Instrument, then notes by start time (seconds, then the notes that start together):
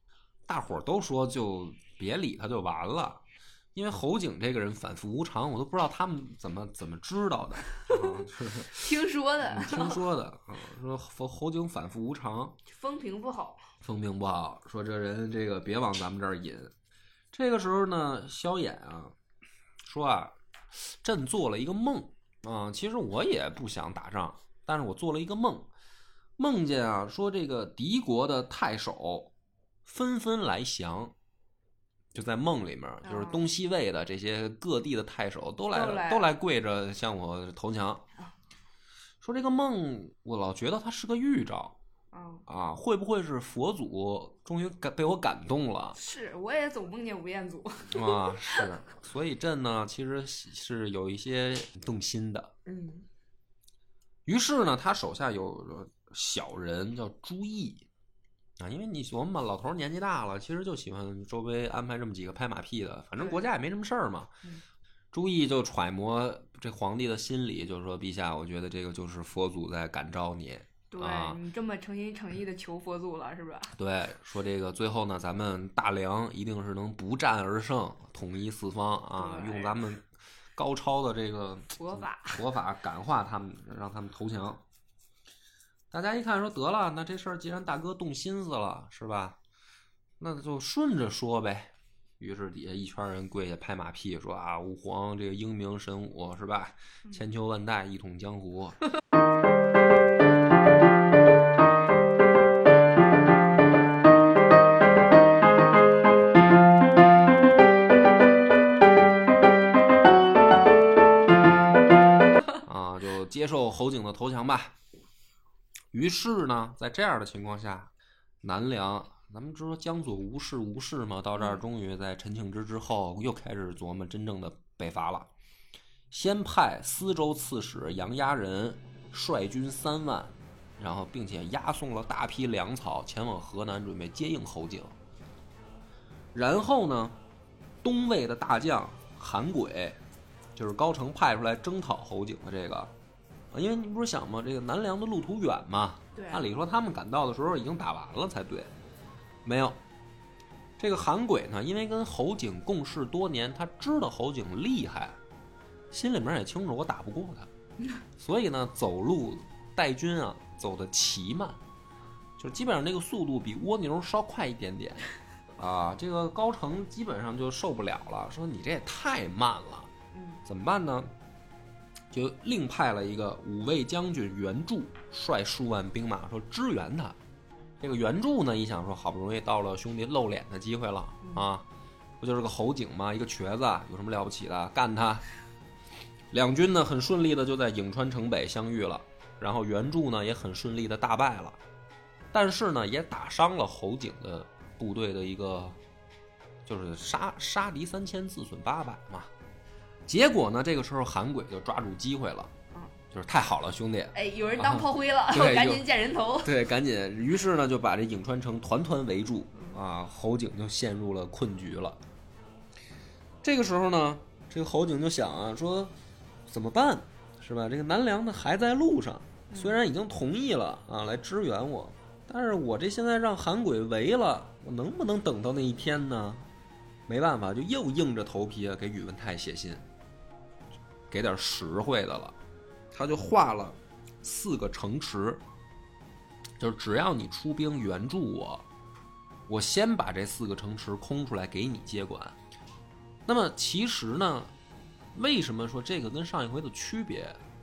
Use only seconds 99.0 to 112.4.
grand piano
99.13 D#3 D#4 D#5
99.43 G3 G4 C5
99.74 G3 G4 C5
99.90 G3 G4 C5
100.20 D3 D4 D5
100.50 F3 F4 G4
100.66 D3 D4 D5
100.81 F3 F4 G4
101.12 D3 D4 D5
101.27 D3 D4 D5
101.58 D#3 D#4 D#5
101.88 G3 G4 C5
102.19 G3 G4 C5
102.35 G3 G4 C5
102.65 D3 D4 D5
102.96 F3 F4 G4
103.12 D3 D4 D5
103.27 F3 F4 G4
103.58 D3 D4 D5
103.73 D3 D4 D5
104.04 D#3 D#4 D#5
104.35 G3 G4 C5
104.50 D#3 D#4 D#5
104.81 G3 G4 C5
104.96 G3 G4 C5
105.11 D#3 D#4 D#5
105.42 G#3 G#4 C5
105.58 D#3 D#4 D#5
105.73 G#3 G#4 C5
106.04 G#3 G#4 C5
106.34 F3 F4 F5
106.50 F3 F4 F5
106.81 C4 C5
106.97 F3 F4 F5
107.27 C4 C5
107.43 C4 C5
107.58 G3 G4 G5
107.89 B3 B4 D5
108.04 G3 G4 G5
108.19 B3 B4 D5
108.50 B3 B4 D5
108.81 G3 G4 G5
108.97 G3 G4 G5
109.27 C4 C5 D#5
109.42 G3 G4 G5
109.74 C4 C5 D#5
109.89 C4 C5 D#5
110.04 F#3 F#4 F#5
110.35 A3 A4 D5
110.51 F#3 F#4 F#5
110.66 A3 A4 D5
110.96 A3 A4 D5
111.28 F3 F4 F5
111.44 F3 F4 F5
111.74 B3 B4 D5
111.89 F3 F4 F5
112.20 B3 B4 D5
112.35 B3 B4 D5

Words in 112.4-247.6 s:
啊，就接受侯景的投降吧。于是呢，在这样的情况下，南梁，咱们知道江左无事无事嘛，到这儿终于在陈庆之之后，又开始琢磨真正的北伐了。先派司州刺史杨押人率军三万，然后并且押送了大批粮草前往河南，准备接应侯景。然后呢，东魏的大将韩轨，就是高澄派出来征讨侯景的这个，啊因为你不是想吗？这个南梁的路途远嘛，对按理说他们赶到的时候已经打完了才对，没有。这个韩轨呢，因为跟侯景共事多年，他知道侯景厉害，心里面也清楚我打不过他，所以呢，走路带军啊走的奇慢，就是基本上这个速度比蜗牛稍快一点点。啊， 这个高成基本上就受不了了，说你这也太慢了，嗯怎么办呢？就另派了一个五位将军袁术率数万兵马说支援他。这个袁术呢，一想说好不容易到了兄弟露脸的机会了啊，不就是个侯景吗？一个瘸子，有什么了不起的？干他！两军呢很顺利的就在颍川城北相遇了，然后袁术呢也很顺利的大败了，但是呢也打伤了侯景的部队的一个，就是杀杀敌三千，自损八百嘛。结果呢，这个时候韩轨就抓住机会了，嗯就是太好了，兄弟，哎，有人当炮灰了， 赶紧见人头。对，赶紧，于是呢就把这颍川城团团围住啊，侯景就陷入了困局了。这个时候呢，这个侯景就想啊，说怎么办，是吧？这个南梁呢还在路上，虽然已经同意了啊来支援我，但是我这现在让韩鬼围了，我能不能等到那一天呢？没办法，就又硬着头皮啊给宇文泰写信，给点实惠的了。他就画了四个城池，就是只要你出兵援助我，我先把这四个城池空出来给你接管。那么其实呢，为什么说这个跟上一回的区别？